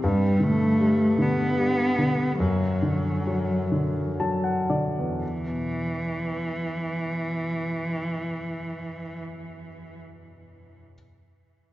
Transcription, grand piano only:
0.04 G2
0.40 D3
0.79 G3
1.18 D3
1.58 G3
1.98 D3
2.40 F#2
2.83 D3
3.27 F#3
3.72 D3
4.20 F#3 A5
4.44 F#5
4.70 D3 D5
4.98 E2
5.46 B2

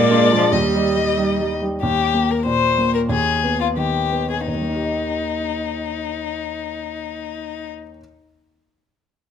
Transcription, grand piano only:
Already playing: A#2
0.10 G#3 D4 F4
0.31 G#3 D4 F4
0.52 D#2
0.74 G3 D#4 G4
0.96 G3 D#4 G4
1.17 G3 D#4 G4
1.40 G3 D#4 G4
1.61 G3 D#4 G4
1.83 D#2
2.14 A#3
2.46 A#2
2.78 A#3
3.09 D#2
3.44 B3
3.77 D#3
4.12 B3
4.48 D#2
4.54 D#3
4.62 A#3
4.69 D#4
4.75 G4
4.82 D#5

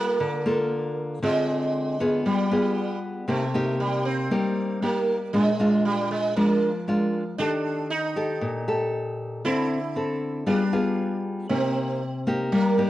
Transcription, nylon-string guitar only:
Already playing: G3 A#3 F4 A4
0.20 D3
0.46 A#3 F4 A4
1.23 D3 C4 F4 G#4
2.00 B3 F4 G#4
2.26 G3
2.51 B3 F4 G#4
3.28 C3 A#3 D#4 G4
3.54 A#3 D#4 G4
4.31 G3 A#3 D#4 G4
4.82 A#3 D#4 G4
5.33 A#2 G#3 D4 F4
5.60 G#3 D4 F4
6.37 F3 G#3 D4 F4
6.88 G#3 D4 F4
7.39 D#3 D4 G4 A4
8.16 G4 A4
8.41 A#2
8.68 G4 A4
9.44 D3 C4 A4
9.96 C4 A4
10.47 G3 B3 F4 G#4
10.73 B3 F4 G#4
11.50 C3 A#3 D#4 G4
12.27 A#3 D#4 G4
12.52 G3
12.78 A#3 D#4 G4

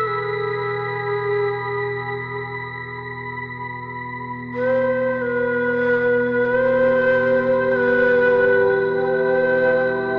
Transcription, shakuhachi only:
0.07 G#4
4.54 C5
5.18 B4 C5
6.45 B4
6.56 C5
7.72 C5
7.76 B4
8.99 C5

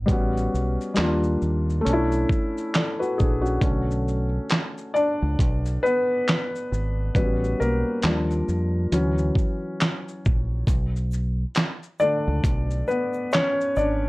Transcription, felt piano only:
0.06 G3 B3 C#4
0.12 F#4
0.94 G3 A#3
0.98 D4 F4
1.81 A3
1.85 C#4
1.89 D4 E4
2.75 A4 D5
2.99 F#4 B4
3.18 D4 G#4
3.42 C#4 F#4
3.61 D3 A3 C#4
4.94 D4 D5
5.83 B3 B4
7.16 G3 B3 C#4 F#4 B4
7.60 A#3 A#4
8.04 F3 G3 D4
8.92 E3 F#3 C#4
12.00 D3 A3 D4 D5
12.88 B3 B4
13.33 C#4 C#5
13.77 D4 D5

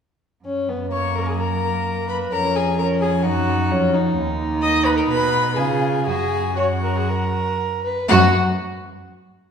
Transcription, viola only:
0.92 C#5
1.17 A#4
1.29 G#4
1.40 A#4
2.09 B4
2.32 A#4
2.56 G#4
2.79 A#4
3.02 G#4
3.24 F#4
4.63 D#5
4.85 B4
4.97 A#4
5.09 B4
5.56 G#4
6.06 G#4
6.57 F#4
8.09 F#4

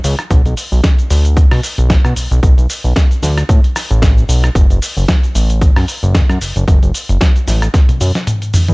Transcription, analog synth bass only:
0.04 C#2
0.31 B1
0.46 B1
0.72 B1
1.11 D2
1.52 B2
1.78 B1
2.05 B2
2.17 B1
2.31 B1
2.43 B1
2.58 B1
2.84 B1
3.23 D2
3.49 A2
3.91 A1
4.29 B1
4.55 F#1
4.70 F#1
4.97 F#1
5.35 A1
5.77 F#2
6.03 F#1
6.30 F#2
6.41 F#1
6.56 F#1
6.68 F#1
6.83 F#1
7.09 F#1
7.48 A1
8.01 F#2
8.54 E2
8.69 E2

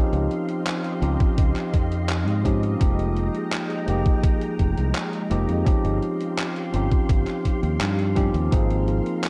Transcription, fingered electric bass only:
0.13 C#2
1.02 C#2
1.38 C#2
1.73 F2
2.27 G#2
2.81 F1
3.88 F1
4.59 F1
4.77 C2
5.31 F1
5.49 F2
5.67 muted fingered electric bass stroke
5.85 G1
6.74 G1
7.09 G1
7.63 D#2
7.81 G2
8.34 D#2
8.52 G#1

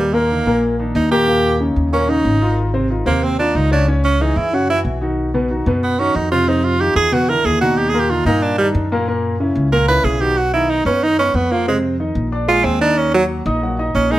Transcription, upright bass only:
Already playing: D#2
0.46 A#1
0.95 D#2
1.76 D#2
2.25 G#1
3.06 D#2
3.55 C#2
4.36 F#2
4.85 B1
5.66 F#2
6.15 F2
6.95 E2
7.45 D#2
8.25 G2
8.75 F#2
9.55 C#2
10.04 B1
10.85 F#2
11.34 F2
12.15 A#1
12.64 D#2
13.46 A#1
13.95 A#1

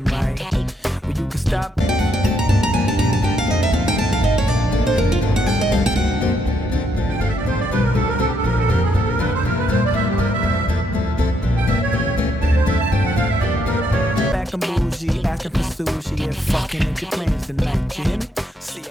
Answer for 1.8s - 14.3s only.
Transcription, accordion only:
7.09 G5
7.19 F5
7.28 E5
7.37 D5
7.47 C5
7.60 D5
7.71 B4
7.84 A#4
7.95 A4
8.09 A#4
8.20 A4
8.28 G4
8.37 A4
8.46 A#4
8.59 A4
8.69 A#4
8.83 G#4
8.95 A4
9.08 A#4
9.19 B4
9.34 C5
9.45 A#4
9.58 B4
9.71 C5
9.85 D5
9.95 E5
10.09 G4
10.19 A#4
10.33 E5
11.57 G5
11.67 E5
11.82 C#5
12.42 A5
12.56 C5
12.67 E5
12.80 A5
12.91 G5
13.05 F#5
13.17 F5
13.29 E5
13.40 D5
13.54 G4
13.66 A#4
13.81 D5
13.91 C#5

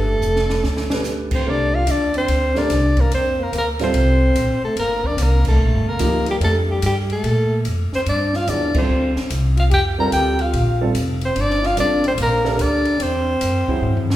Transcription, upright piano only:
0.91 A3 D4 G4 B4
1.46 A3 D4 G4 A#4
2.56 A3 D4 G4 A#4
3.80 G3 C4 F4 A4
6.00 F3 A#3 D#4 G4
6.41 D4 G4 A4 A#4
8.48 F#3 B3 E4 G#4
8.75 G3 C4 F4 A4
9.99 G3 C4 F4 A4
10.81 G3 C4 F4 A4
11.77 G3 C4 F4 A4
12.45 D4 G4 A4 A#4
13.68 F#3 C4 E4 G#4

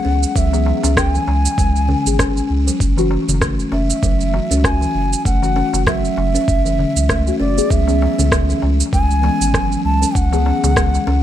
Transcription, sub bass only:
0.05 C#2
0.36 C#2
0.84 C#2
1.27 C#2
1.58 C#2
2.06 G#1
2.50 C#2
2.80 F#1
3.28 F#1
3.72 F#1
4.03 F#1
4.51 C#2
4.95 F#1
5.26 F#1
5.73 F#1
6.17 F#1
6.48 F#1
6.96 C#2
7.40 F#1
7.71 C#2
8.19 C#2
8.63 C#2
8.93 C#2
9.41 G#1
9.85 C#2
10.15 C#2
10.63 C#2
11.07 C#2

